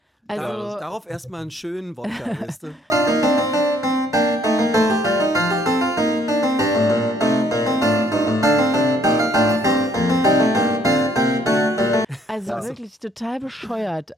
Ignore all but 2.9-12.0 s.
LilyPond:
<<
  \new Staff \with { instrumentName = "Harpsichord" } { \time 3/4 \key ees \major \tempo 4 = 98 << { f''2 g''4 | c''4 f''2 | bes''2 a''4 | f''4 g''16 f''16 g''16 a''16 bes''4 |
\key c \dorian g''4 f''8 g''8 fis''4 | } \\ { f'16 ees'16 d'16 c'4~ c'16 d'8 ees'8 | a'16 g'16 f'16 ees'16 f'16 g'16 a'16 f'16 ees'8 d'16 c'16 | d'4 ees'4 f'4 | a'4 g'8 f'8 g'4 |
ees'8 g'8 f'4 fis'4 | } >> }
  \new Staff \with { instrumentName = "Harpsichord" } { \time 3/4 \key ees \major << { d'16 bes16 c'8 d'8 c'8 bes8 a16 bes16 | a8 g8 f8 c'8 bes4 | g4 a8 bes16 c'16 d'8 ees'8 | d'16 c'16 d'8 ees'8 d'8 c'8 bes16 c'16 |
\key c \dorian g16 a16 bes8 c'8 bes8 a8 g16 a16 | } \\ { r2. | r2. | g,16 a,16 bes,8 c8 bes,8 a,8 g,16 a,16 | d8 c8 bes,8 a,8 g,8 f,8 |
c8 g,8 d8 c8 d8 bes,8 | } >> }
>>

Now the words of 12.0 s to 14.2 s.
also wirklich total bescheuert.